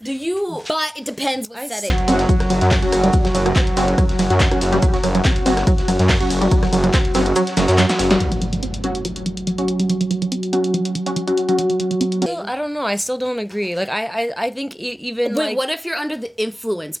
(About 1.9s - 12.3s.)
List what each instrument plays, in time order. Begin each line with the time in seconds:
Already playing: synth drone F#3 F#4
1.98 closed hi-hat
2.08 detuned saw bass F#1, synth stab F#3 C#4 F#4, synth arpeggio sound C4, open hi-hat, ride, shaker
2.19 snare, closed hi-hat
2.29 synth arpeggio sound F#3, kick, closed hi-hat, ride, shaker
2.40 cross-stick, snare, closed hi-hat
2.50 detuned saw bass F#1, synth arpeggio sound F#3, open hi-hat, ride, shaker
2.61 detuned saw bass F#2, snare, closed hi-hat
2.71 synth arpeggio sound F#3, kick, snare, clap, closed hi-hat, open hi-hat, ride
2.82 synth stab F#3 C#4 F#4, closed hi-hat
2.92 detuned saw bass F#1, cross-stick, open hi-hat, ride, shaker
3.04 synth arpeggio sound G3, closed hi-hat
3.13 synth arpeggio sound F#3, kick, closed hi-hat, ride, shaker
3.25 synth arpeggio sound F#3, snare, closed hi-hat
3.34 detuned saw bass F#1, synth arpeggio sound F#3, open hi-hat, ride, shaker
3.46 synth arpeggio sound F#3, cross-stick, closed hi-hat
3.56 synth arpeggio sound C4, kick, snare, clap, closed hi-hat, ride, shaker
3.67 closed hi-hat
3.76 detuned saw bass F#1, synth stab F#3 C#4 F#4, synth arpeggio sound C4, snare, open hi-hat, ride, shaker
3.88 closed hi-hat
3.98 synth arpeggio sound F#3, kick, cross-stick, closed hi-hat, ride, shaker
4.09 snare, closed hi-hat
4.19 detuned saw bass F#1, synth arpeggio sound F#3, snare, open hi-hat, ride, shaker
4.30 detuned saw bass F#2, synth stab F#3 C#4 F#4, closed hi-hat
4.40 synth arpeggio sound F#3, kick, snare, clap, closed hi-hat, ride, shaker
4.51 synth stab F#3 C#4 F#4, cross-stick, closed hi-hat
4.61 detuned saw bass F#1, snare, open hi-hat, ride, shaker
4.73 synth stab F#3 C#4 F#4, synth arpeggio sound G3, closed hi-hat
4.82 synth arpeggio sound F#3, kick, closed hi-hat, ride, shaker
4.93 synth arpeggio sound F#3, snare, closed hi-hat
5.04 detuned saw bass F#1, synth arpeggio sound F#3, cross-stick, open hi-hat, ride, shaker
5.15 synth arpeggio sound F#3, closed hi-hat
5.24 synth arpeggio sound C4, kick, snare, clap, closed hi-hat, ride, shaker
5.36 closed hi-hat
5.46 detuned saw bass F#1, synth stab F#3 C#4 F#4, synth arpeggio sound C4, open hi-hat, ride, shaker
5.57 cross-stick, snare, closed hi-hat
5.67 synth arpeggio sound F#3, kick, closed hi-hat, ride, shaker
5.78 snare, closed hi-hat
5.88 detuned saw bass F#1, synth arpeggio sound F#3, open hi-hat, ride, shaker
5.99 detuned saw bass F#2, snare, closed hi-hat
6.09 synth arpeggio sound F#3, kick, cross-stick, snare, clap, closed hi-hat, open hi-hat, ride
6.20 synth stab F#3 C#4 F#4, closed hi-hat
6.30 detuned saw bass F#1, open hi-hat, ride, shaker
6.42 synth arpeggio sound G3, closed hi-hat
6.51 synth arpeggio sound F#3, kick, closed hi-hat, ride, shaker
6.62 synth arpeggio sound F#3, cross-stick, snare, open hi-hat
6.73 detuned saw bass F#1, synth arpeggio sound F#3, open hi-hat, ride, shaker
6.84 synth arpeggio sound F#3, closed hi-hat
6.94 synth arpeggio sound C4, kick, snare, clap, closed hi-hat, ride, shaker
7.05 closed hi-hat
7.14 detuned saw bass F#1, synth stab F#3 C#4 F#4, synth arpeggio sound C4, cross-stick, snare, open hi-hat, ride, shaker
7.26 closed hi-hat
7.36 synth arpeggio sound F#3, closed hi-hat, ride, shaker
7.47 snare, closed hi-hat
7.57 detuned saw bass F#1, synth stab F#3 C#4 F#4, synth arpeggio sound F#3, snare, open hi-hat, ride, shaker
7.68 detuned saw bass F#2, snare, closed hi-hat, shaker
7.78 synth arpeggio sound F#3, snare, clap, closed hi-hat, ride, shaker
7.89 snare, closed hi-hat, shaker
7.99 detuned saw bass F#1, synth stab F#3 C#4 F#4, snare, open hi-hat, ride, shaker
8.11 synth arpeggio sound G3, snare, closed hi-hat
8.20 synth drone F#3 F#4, closed hi-hat, impact
8.32 synth arpeggio sound F#3, closed hi-hat
8.42 synth arpeggio sound F#3, closed hi-hat
8.53 synth arpeggio sound F#3, closed hi-hat
8.63 synth arpeggio sound C4, closed hi-hat
8.74 closed hi-hat
8.84 synth stab F#3 C#4 F#4, synth arpeggio sound C4, closed hi-hat
8.95 closed hi-hat
9.05 synth arpeggio sound F#3, closed hi-hat
9.16 closed hi-hat
9.26 synth arpeggio sound F#3, closed hi-hat
9.37 closed hi-hat
9.47 synth arpeggio sound F#3, closed hi-hat
9.58 synth stab F#3 C#4 F#4, closed hi-hat
9.68 closed hi-hat
9.79 synth arpeggio sound G3, closed hi-hat
9.90 synth arpeggio sound F#3, closed hi-hat
10.01 synth arpeggio sound F#3, closed hi-hat
10.11 synth arpeggio sound F#3, closed hi-hat
10.22 synth arpeggio sound F#3, closed hi-hat
10.32 synth arpeggio sound C4, closed hi-hat
10.43 closed hi-hat
10.53 synth stab F#3 C#4 F#4, synth arpeggio sound C4, closed hi-hat
10.64 closed hi-hat
10.74 synth arpeggio sound F#3, closed hi-hat
10.85 closed hi-hat
10.95 synth arpeggio sound F#3, closed hi-hat
11.06 synth stab F#3 C#4 F#4, closed hi-hat
11.16 synth arpeggio sound F#3, closed hi-hat
11.27 synth stab F#3 C#4 F#4, closed hi-hat
11.38 closed hi-hat
11.49 synth stab F#3 C#4 F#4, synth arpeggio sound G3, closed hi-hat
11.58 synth arpeggio sound F#3, closed hi-hat
11.70 synth arpeggio sound F#3, closed hi-hat
11.80 synth arpeggio sound F#3, closed hi-hat
11.91 synth arpeggio sound F#3, closed hi-hat
12.01 synth arpeggio sound C4, closed hi-hat
12.12 closed hi-hat
12.22 synth stab F#3 C#4 F#4, synth arpeggio sound C4, closed hi-hat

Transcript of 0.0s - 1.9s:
do you? But it depends what I setting.